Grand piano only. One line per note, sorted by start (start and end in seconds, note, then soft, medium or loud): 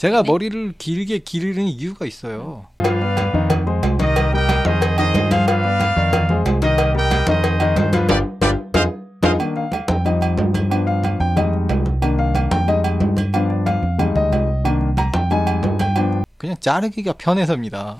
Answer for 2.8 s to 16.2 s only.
2.85 2.98 F3 medium
2.85 2.98 F4 medium
2.85 2.99 F5 medium
3.01 3.28 B3 medium
3.01 3.28 B4 medium
3.01 3.28 D5 medium
3.34 3.61 D#3 loud
3.34 3.61 D#4 medium
3.34 3.61 D#5 medium
3.67 3.94 G#3 medium
3.67 3.94 G#4 medium
3.67 3.94 C5 medium
3.99 4.26 D#3 loud
3.99 4.27 D#4 loud
3.99 4.27 D#5 loud
4.33 4.46 G3 medium
4.33 4.47 G4 medium
4.33 4.47 A#4 medium
4.49 4.62 G3 medium
4.49 4.62 G4 medium
4.49 4.63 A#4 medium
4.66 4.92 D#3 loud
4.66 4.93 D#4 medium
4.66 4.93 D#5 medium
4.99 5.25 D#3 medium
4.99 5.26 D#4 medium
4.99 5.26 D#5 loud
5.31 5.44 F3 loud
5.31 5.45 F4 loud
5.31 5.45 F5 loud
5.48 5.61 F3 medium
5.48 5.61 F4 medium
5.48 5.61 F5 medium
5.64 5.91 B3 medium
5.64 5.91 B4 medium
5.64 5.91 D5 medium
5.96 6.23 D#3 medium
5.96 6.23 D#4 medium
5.96 6.24 D5 medium
6.30 6.56 G#3 medium
6.30 6.56 G#4 medium
6.30 6.57 C5 medium
6.62 6.89 D#3 loud
6.62 6.89 D#4 loud
6.62 6.89 D#5 medium
6.95 7.08 G3 medium
6.95 7.08 G4 medium
6.95 7.08 A#4 medium
7.11 7.25 G3 medium
7.11 7.25 G4 medium
7.11 7.25 A#4 medium
7.28 7.55 D#3 medium
7.28 7.55 D#4 medium
7.28 7.55 D#5 loud
7.61 7.88 D#3 loud
7.61 7.88 D#4 loud
7.61 7.88 D#5 medium
7.93 8.06 F3 medium
7.93 8.07 F4 loud
7.93 8.07 F5 loud
8.09 8.20 D4 loud
8.09 8.20 F4 loud
8.09 8.20 G4 loud
8.42 8.53 D4 loud
8.42 8.52 F4 loud
8.42 8.52 G4 loud
8.74 8.85 D#4 loud
8.74 8.85 F4 loud
8.74 8.85 G#4 loud
9.23 9.34 D#4 loud
9.23 9.34 F4 loud
9.23 9.34 G#4 loud
9.39 9.62 D#3 medium
9.39 9.62 A#3 medium
9.39 9.62 D4 medium
9.56 9.87 F5 medium
9.89 10.05 G5 medium
10.05 10.68 F3 medium
10.05 10.68 G3 medium
10.05 10.68 D#4 medium
10.05 10.22 D#5 medium
10.70 11.33 F3 medium
10.70 11.33 B3 medium
10.70 11.34 D4 medium
10.87 11.18 F5 medium
11.20 11.37 G5 loud
11.36 11.83 G3 medium
11.36 11.84 G#3 medium
11.36 11.84 D#4 medium
11.36 11.53 D#5 medium
12.02 12.65 D#3 medium
12.02 12.65 A#3 soft
12.02 12.65 D4 medium
12.19 12.50 F5 medium
12.51 12.68 G5 loud
12.68 13.15 G3 medium
12.68 13.15 G#3 medium
12.68 13.16 D#4 medium
12.68 12.78 D#5 medium
13.34 13.81 F3 medium
13.34 13.81 B3 medium
13.34 13.81 D4 medium
13.34 13.50 F5 medium
13.50 13.66 D5 medium
13.66 14.12 F5 medium
13.98 14.46 G3 medium
13.98 14.46 G#3 medium
13.98 14.46 D#4 medium
14.16 14.62 D#5 medium
14.64 14.87 D#3 medium
14.64 14.87 A#3 soft
14.64 14.87 D4 medium
14.99 15.14 A#5 medium
15.15 15.30 G5 medium
15.31 15.78 G3 medium
15.31 15.78 G#3 medium
15.31 15.78 D#4 medium
15.31 15.77 G#5 loud
15.81 16.24 G5 loud
15.96 16.18 F3 medium
15.96 16.18 B3 soft
15.96 16.19 D4 medium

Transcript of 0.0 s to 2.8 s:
제가 머리를 길게 기르는 이유가 있어요.